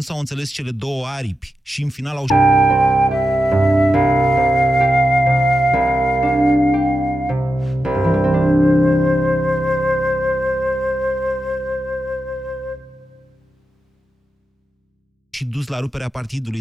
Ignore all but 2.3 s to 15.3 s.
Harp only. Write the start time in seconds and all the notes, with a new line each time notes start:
Already playing: G2 C4 G4
2.30 C2
2.70 C4
3.11 G4
3.51 G2
3.94 C2
4.37 C3
4.81 G4
5.26 C3
5.73 C2
6.23 D4
6.74 G4
7.29 C3
7.85 C2
7.95 G2
8.04 E3
8.14 G3
8.24 C4
8.34 D4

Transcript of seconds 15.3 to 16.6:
și dus la ruperea partidului.